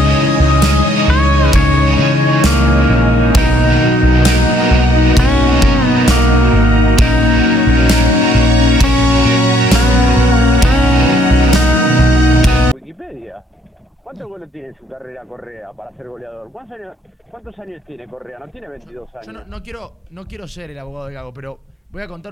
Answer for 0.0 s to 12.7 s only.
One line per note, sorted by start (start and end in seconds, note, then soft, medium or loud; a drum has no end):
0.00 0.11 C#2 loud
0.00 0.62 C#3 medium
0.00 1.53 C#3 medium
0.00 0.62 E3 medium
0.00 0.60 G#3 medium
0.00 0.61 G#3 medium
0.00 0.62 C#4 medium
0.00 0.39 D#4 medium
0.00 0.64 D#4 medium
0.00 0.63 G#4 medium
0.00 3.32 C#5 medium
0.00 1.09 D#5 loud
0.00 3.31 D#5 medium
0.00 3.31 G#5 medium
0.00 3.31 D#6 loud
0.17 1.98 E3 medium
0.39 0.80 C#2 loud
0.39 0.84 D#4 medium
0.61 1.52 G#3 medium
0.61 1.07 G#3 medium
0.61 1.53 C#4 medium
0.61 1.54 D#4 medium
0.61 snare loud
0.61 ride medium
0.61 tambourine medium
0.65 1.54 G#4 medium
0.85 1.30 D#4 medium
1.08 1.48 C#2 loud
1.08 1.75 G#3 medium
1.08 1.54 C#5 medium
1.31 1.54 D#4 medium
1.52 1.93 C#2 loud
1.52 1.98 C#3 medium
1.52 3.35 C#3 medium
1.52 1.99 E3 medium
1.52 1.99 G#3 medium
1.52 1.99 C#4 medium
1.52 2.21 D#4 medium
1.52 1.99 D#4 medium
1.52 1.97 G#4 medium
1.52 2.87 C#5 medium
1.52 kick medium
1.52 ride medium
1.76 2.43 G#3 medium
1.98 2.39 C#3 medium
1.98 3.44 E3 medium
1.98 3.35 G#3 soft
1.98 3.36 C#4 soft
1.98 3.36 D#4 soft
1.98 3.35 G#4 medium
2.22 2.67 D#4 medium
2.44 2.84 C#2 loud
2.44 2.89 G#3 medium
2.44 3.39 A#3 medium
2.44 snare loud
2.44 ride medium
2.44 tambourine medium
2.67 3.12 D#4 medium
2.89 3.29 A#1 medium
2.89 3.44 G#3 medium
3.13 3.36 D#4 medium
3.34 3.75 B1 loud
3.34 4.26 B2 medium
3.34 5.16 B2 medium
3.34 4.26 D#3 medium
3.34 4.24 F#3 medium
3.34 4.25 B3 medium
3.34 4.02 D#4 medium
3.34 4.27 D#4 medium
3.34 5.19 D#4 loud
3.34 4.28 A#4 medium
3.34 6.95 D#5 medium
3.34 6.95 F#5 medium
3.34 12.72 A#5 medium
3.34 kick loud
3.34 ride medium
3.58 4.26 A#3 medium
3.81 5.62 F#3 medium
4.03 4.43 B1 loud
4.03 4.47 D#4 medium
4.25 5.17 F#3 medium
4.25 4.71 A#3 medium
4.25 5.17 B3 medium
4.25 5.17 D#4 medium
4.25 snare loud
4.25 ride medium
4.25 tambourine medium
4.29 5.18 A#4 medium
4.49 4.93 D#4 medium
4.71 5.11 B1 loud
4.71 5.39 A#3 medium
4.94 5.16 D#4 medium
5.16 5.57 B1 loud
5.16 5.62 B2 medium
5.16 6.98 B2 medium
5.16 5.62 D#3 medium
5.16 5.63 F#3 medium
5.16 5.63 B3 medium
5.16 5.85 C#4 loud
5.16 5.84 D#4 medium
5.16 5.62 D#4 medium
5.16 5.60 A#4 medium
5.16 kick medium
5.16 ride medium
5.40 6.07 A#3 medium
5.62 6.02 B2 medium
5.62 7.44 F#3 medium
5.62 6.99 D#4 soft
5.62 7.00 A#4 medium
5.62 kick medium
5.66 6.97 F#3 soft
5.85 6.12 B3 loud
5.85 6.29 D#4 medium
6.07 6.47 B1 loud
6.07 6.53 A#3 medium
6.07 7.03 A#3 medium
6.07 snare loud
6.07 ride medium
6.07 tambourine medium
6.30 6.74 D#4 medium
6.53 6.93 G#1 medium
6.53 7.21 A#3 medium
6.76 6.98 D#4 medium
6.98 7.39 A#1 loud
6.98 8.80 A#2 medium
6.98 7.88 A#3 medium
6.98 7.89 C#4 medium
6.98 7.66 C#4 medium
6.98 8.83 D#4 loud
6.98 7.91 F#4 medium
6.98 7.93 A#4 medium
6.98 10.59 C#5 medium
6.98 12.72 F#5 medium
6.98 10.59 C#6 medium
6.98 kick loud
6.98 ride medium
7.21 7.89 A#3 medium
7.44 9.25 F#3 medium
7.67 8.07 A#1 loud
7.67 8.11 C#4 medium
7.89 8.79 A#3 medium
7.89 8.35 A#3 medium
7.89 8.80 C#4 medium
7.89 8.81 F#4 medium
7.89 snare loud
7.89 ride medium
7.89 tambourine medium
7.93 8.82 A#4 medium
8.12 8.56 C#4 medium
8.34 8.75 A#1 loud
8.34 9.03 A#3 medium
8.58 8.80 C#4 medium
8.80 9.20 A#1 loud
8.80 9.26 A#3 medium
8.80 9.26 C#4 medium
8.80 9.26 F#4 medium
8.80 9.24 A#4 medium
8.80 kick loud
8.80 ride medium
8.84 9.69 C#4 loud
9.03 10.65 A#3 medium
9.25 9.65 A#2 loud
9.25 11.07 F#3 medium
9.25 10.66 F#4 soft
9.25 10.64 A#4 medium
9.29 10.64 C#4 soft
9.49 9.93 C#4 medium
9.71 10.11 A#1 loud
9.71 snare loud
9.71 ride medium
9.71 tambourine medium
9.75 10.32 B3 medium
9.94 10.39 C#4 medium
10.16 10.57 A#1 medium
10.32 10.60 A#3 medium
10.40 10.62 C#4 medium
10.61 11.02 B1 loud
10.61 12.41 B2 medium
10.61 12.43 B2 medium
10.61 12.44 D#3 medium
10.61 12.44 F#3 medium
10.61 12.45 B3 medium
10.61 11.57 C#4 loud
10.61 11.30 D#4 medium
10.61 12.72 D#5 medium
10.61 kick loud
10.61 ride medium
10.66 12.47 D#4 medium
10.66 12.47 A#4 medium
10.85 11.52 A#3 medium
11.08 12.72 F#3 medium
11.30 11.70 B1 loud
11.30 11.75 D#4 medium
11.53 11.97 A#3 medium
11.53 12.48 D#4 loud
11.53 snare loud
11.53 ride medium
11.53 tambourine medium
11.76 12.21 D#4 medium
11.99 12.39 B1 loud
11.99 12.67 A#3 medium
12.21 12.44 D#4 medium
12.42 12.72 B1 loud
12.42 12.72 B2 medium
12.42 12.72 D#3 medium
12.42 12.72 F#3 medium
12.42 12.72 D#4 medium
12.42 kick loud
12.42 ride medium
12.47 12.72 B3 loud
12.47 12.72 D#4 medium
12.47 12.72 A#4 medium